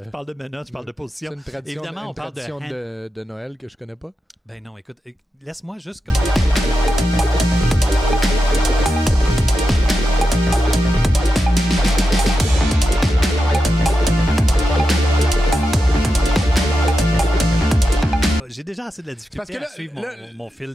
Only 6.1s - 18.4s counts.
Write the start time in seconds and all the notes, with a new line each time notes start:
Already playing: D#4 G4 A#4 G5
6.15 G1, closed hi-hat, ride
6.25 closed hi-hat
6.36 D#1, kick, snare
6.57 snare, clap, closed hi-hat, ride
6.88 closed hi-hat, low woodblock
6.98 A#1, closed hi-hat, ride
7.19 A#1, open hi-hat, low woodblock
7.40 A#1, closed hi-hat, ride
7.61 D#1
7.71 kick, closed hi-hat
7.81 G1, closed hi-hat, ride
7.92 closed hi-hat
8.02 D#1
8.13 low woodblock
8.23 snare, clap, closed hi-hat, ride
8.55 closed hi-hat
8.65 F1, closed hi-hat, ride
8.86 D#2, open hi-hat, low woodblock
8.96 low woodblock
9.07 D#1, kick, closed hi-hat, ride
9.27 D#1
9.38 kick, closed hi-hat
9.48 G1, closed hi-hat, ride
9.59 closed hi-hat
9.69 D#1, kick, snare
9.90 snare, clap, closed hi-hat, ride
10.21 closed hi-hat, low woodblock
10.32 A#1, closed hi-hat, ride
10.52 A#1, open hi-hat, low woodblock
10.73 A#1, closed hi-hat, ride
10.94 D#1
11.05 kick, closed hi-hat
11.15 G1, closed hi-hat, ride
11.26 closed hi-hat
11.36 A#1, kick, snare, open hi-hat
11.46 low woodblock
11.57 snare, closed hi-hat, ride
11.71 snare
11.77 F1
11.84 snare, closed hi-hat
11.98 snare, closed hi-hat, ride
12.12 snare
12.19 open hi-hat, low woodblock
12.26 snare, low woodblock
12.40 D2 D4 F4 A4 F5, kick, closed hi-hat, ride, crash
12.61 D2
12.71 kick, closed hi-hat
12.82 F1, closed hi-hat, ride
12.92 closed hi-hat
13.02 D2, kick, snare
13.23 snare, clap, closed hi-hat, ride
13.55 closed hi-hat, low woodblock
13.65 A1, closed hi-hat, ride
13.86 A1, open hi-hat, low woodblock
14.07 A1, closed hi-hat, ride
14.28 D2
14.38 kick, closed hi-hat
14.48 F1, closed hi-hat, ride
14.59 closed hi-hat
14.69 D2
14.80 low woodblock
14.90 snare, clap, closed hi-hat, ride
15.21 closed hi-hat
15.32 D#1, closed hi-hat, ride
15.52 D2, open hi-hat, low woodblock
15.63 low woodblock
15.73 D2, kick, closed hi-hat, ride
15.94 D2
16.05 kick, closed hi-hat
16.15 F1, closed hi-hat, ride
16.26 closed hi-hat
16.36 D2, kick, snare
16.57 snare, clap, closed hi-hat, ride
16.88 closed hi-hat, low woodblock
16.98 A1, closed hi-hat, ride
17.19 A1, open hi-hat, low woodblock
17.40 A1, closed hi-hat, ride
17.61 D2
17.71 kick, closed hi-hat
17.82 F1, closed hi-hat, ride
17.92 closed hi-hat
18.03 D2, kick
18.13 low woodblock
18.23 snare, clap, closed hi-hat, ride